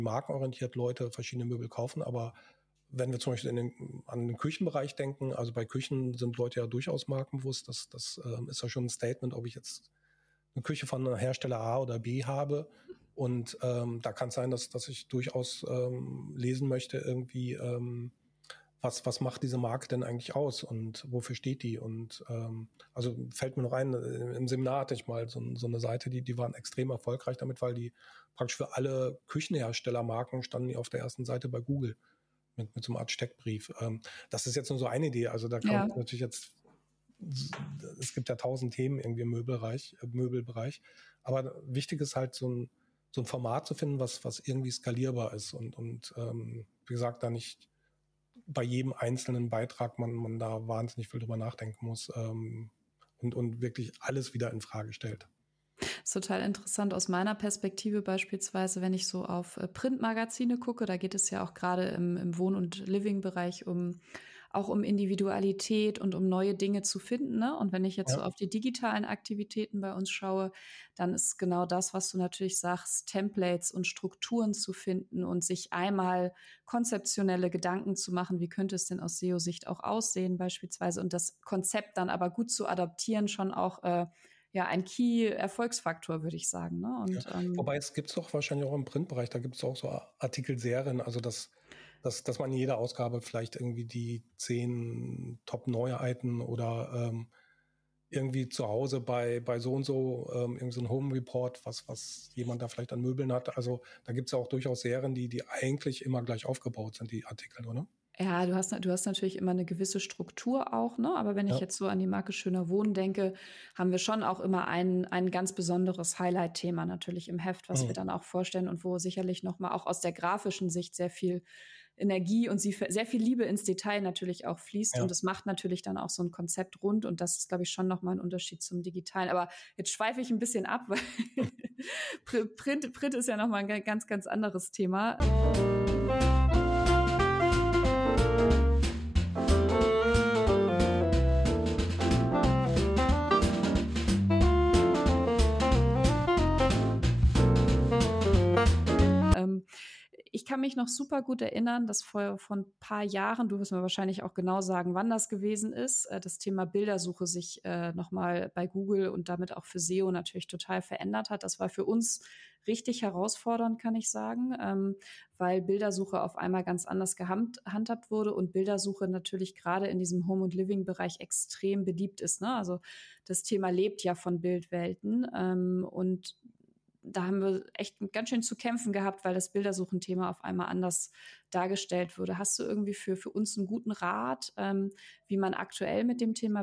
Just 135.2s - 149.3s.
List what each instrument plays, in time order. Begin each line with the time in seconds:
135.21 upright bass C2, tenor saxophone A3, brush sweep, kick, snare
135.42 grand piano G3 A#3 D4 D#4
135.54 upright bass A#1, tenor saxophone G3, kick, snare, hi-hat pedal
135.87 upright bass A1, grand piano G3 A3 C4 D#4, brush sweep, kick, snare
136.08 tenor saxophone C4, alto saxophone C5
136.20 upright bass C2, kick, snare, hi-hat pedal
136.48 tenor saxophone E4, alto saxophone E5
136.53 upright bass A#1, grand piano A3 C4 D4 F4, tenor saxophone F4, alto saxophone F5, brush sweep, kick, snare
136.85 upright bass C2, tenor saxophone F4, alto saxophone F5, kick, snare, hi-hat pedal
137.07 snare
137.19 upright bass F1, tenor saxophone G4, alto saxophone G5, brush sweep, kick, snare
137.40 tenor saxophone F4, alto saxophone F5
137.52 upright bass A1, kick, snare, hi-hat pedal
137.71 tenor saxophone F4, alto saxophone F5, snare
137.84 upright bass G1, tenor saxophone C4, alto saxophone C5, brush sweep, kick, snare
138.05 grand piano A#3 D4 F4 A4
138.17 upright bass A#1, tenor saxophone A#3, alto saxophone A#4, kick, snare, hi-hat pedal
138.37 grand piano A#3 D#4 E4 G#4, snare
138.50 upright bass C#2, brush sweep, kick, snare
138.82 upright bass D#2, kick, snare, hi-hat pedal
139.15 upright bass F2, brush sweep, kick, snare
139.35 grand piano A3 C4 E4 G4
139.48 upright bass E2, tenor saxophone G3, alto saxophone G4, kick, snare, hi-hat pedal
139.68 tenor saxophone A3, grand piano A#3 C4 F#4 C5, alto saxophone A4, snare
139.81 upright bass D2, brush sweep, kick, snare
140.02 tenor saxophone A#3, alto saxophone A#4
140.14 upright bass A2, kick, snare, hi-hat pedal
140.34 tenor saxophone A3, alto saxophone A4, snare
140.46 upright bass G2, tenor saxophone G3, grand piano A#3 D4 F4 A4, alto saxophone G4, brush sweep, kick, snare
140.68 tenor saxophone F3, alto saxophone F4
140.79 upright bass F2, grand piano A#3 D4 F4 C5, kick, snare, hi-hat pedal
141.01 tenor saxophone E3, alto saxophone E4
141.12 upright bass C2, brush sweep, kick, snare
141.45 upright bass E2, grand piano A#3 D4 E4 A4, kick, snare, hi-hat pedal
141.66 snare
141.78 upright bass F2, brush sweep, kick, snare
141.89 snare
141.99 grand piano F3 A3 C4 E4 G4, snare
142.10 upright bass A#1, kick, snare, hi-hat pedal
142.31 grand piano F3 A3 C4 E4 G4, tenor saxophone D4, muted upright bass stroke
142.43 upright bass C2, tenor saxophone C4, brush sweep, kick, snare
142.66 tenor saxophone E3
142.76 upright bass D2, tenor saxophone G3, kick, snare, hi-hat pedal
142.96 tenor saxophone C4, snare
143.08 upright bass E2, tenor saxophone D4, brush sweep, kick, snare
143.30 grand piano G3 A#3 D4 E4 G4, tenor saxophone G4
143.41 upright bass F2, kick, snare, hi-hat pedal
143.53 snare
143.63 grand piano G3 A#3 C#4 D#4 A#4, snare
143.75 upright bass D#2, brush sweep, kick, snare
143.96 snare
144.07 upright bass G2, kick, snare, hi-hat pedal
144.30 tenor saxophone E4
144.40 upright bass D2, tenor saxophone F4, brush sweep, kick, snare
144.72 upright bass F2, grand piano F3 C4 D4 E4 A4, kick, snare, hi-hat pedal
144.94 tenor saxophone D4, muted upright bass stroke, snare
145.06 upright bass E2, tenor saxophone C4, brush sweep, kick, snare
145.27 tenor saxophone A#3
145.38 upright bass D2, tenor saxophone A3, kick, snare, hi-hat pedal
145.60 tenor saxophone C4, snare
145.71 upright bass C2, tenor saxophone A#3, brush sweep, kick, snare
145.96 tenor saxophone C4
146.04 upright bass A#1, kick, snare, hi-hat pedal
146.08 tenor saxophone D4
146.25 tenor saxophone F4, muted upright bass stroke
146.37 upright bass F1, tenor saxophone D#4, brush sweep, kick, snare
146.58 tenor saxophone C4, snare
146.70 upright bass A1, grand piano A3 C4 D#4 F4 G4, kick, snare, hi-hat pedal
147.02 upright bass A#1, brush sweep, kick, snare
147.23 kick
147.35 upright bass B1, grand piano A#3 C4 D4 F4 A4, kick, snare, hi-hat pedal
147.56 snare
147.68 upright bass C2, brush sweep, kick, snare
147.91 tenor saxophone A#3
148.00 upright bass F2, kick, snare, hi-hat pedal
148.04 tenor saxophone A3
148.21 tenor saxophone G3, snare
148.33 upright bass G2, tenor saxophone F3, brush sweep, kick, snare
148.56 tenor saxophone A#3
148.65 upright bass E2, kick, snare, hi-hat pedal
148.86 grand piano E3 A#3 C#4 D#4 G#4, snare
148.99 upright bass F#2, tenor saxophone C#4, brush sweep, kick, snare
149.21 tenor saxophone D#4